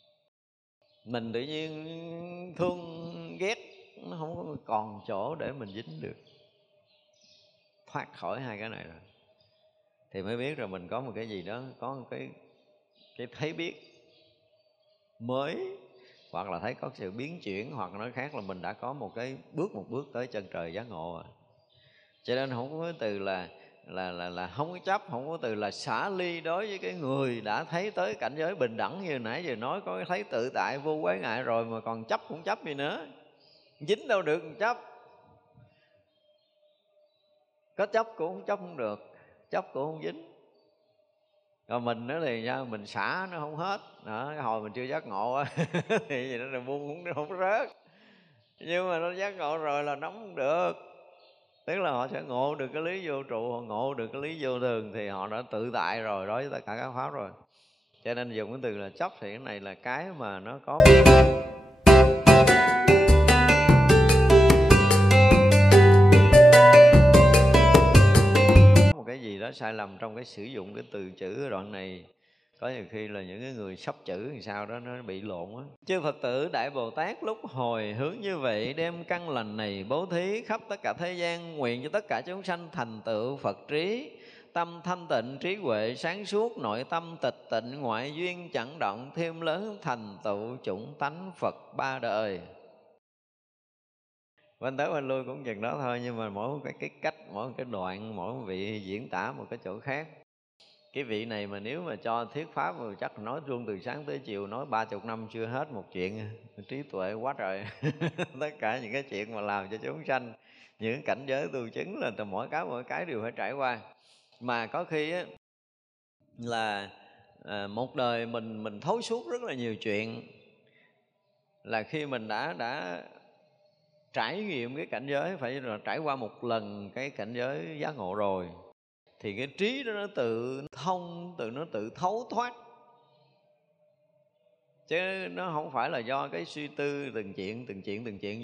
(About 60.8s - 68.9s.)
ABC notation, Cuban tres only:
X:1
M:4/4
L:1/8
Q:1/4=148
K:G
V:1 name="Cuban tres"
[CEG] [CEG] z3 [CEG] z [CEG] | B,2 D2 B, D2 G- | G E2 G2 C2 D | B,2 D2 B, D2 G- |
G E2 G2 C2 D |]